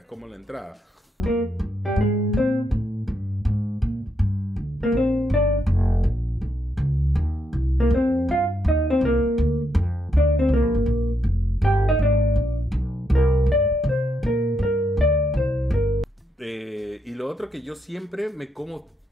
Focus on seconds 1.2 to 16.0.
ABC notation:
X:1
M:4/4
L:1/8
Q:"Swing" 1/4=162
K:Gphr
V:1 name="Hollow-body jazz guitar"
[B,B] z2 [G,G] [A,A]2 [Cc] z | z8 | z3 [B,B] [Cc]2 [Dd] z | z8 |
z3 [B,B] [Cc]2 [Ff] z | [Ee] [Cc] [B,B]3 z3 | [Dd] [Cc] [B,B]3 z3 | [Gg] [Ee] [Dd]3 z3 |
B2 d2 c2 B2 | B2 d2 c2 B2 |]
V:2 name="Upright bass" clef=bass
F,,2 G,,2 A,,2 B,,2 | =A,,2 G,,2 _A,,2 B,, z | G,,2 D,, z B,,,2 G,,,2 | F,,,2 B,,,2 =B,,,2 ^C,,2 |
E,,2 C,,2 F,,2 G,,2 | E,,2 C,, z D,,2 F,,2 | D,,2 (3C,, B,,, G,,, B,,,2 F,,,2 | G,,,2 A,,,2 B,,,2 =B,,,2 |
C,,2 G,, z C,2 B,,2 | G,,2 D,,2 C,,2 G,,,2 |]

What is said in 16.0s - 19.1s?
Eh, y lo otro que yo siempre me como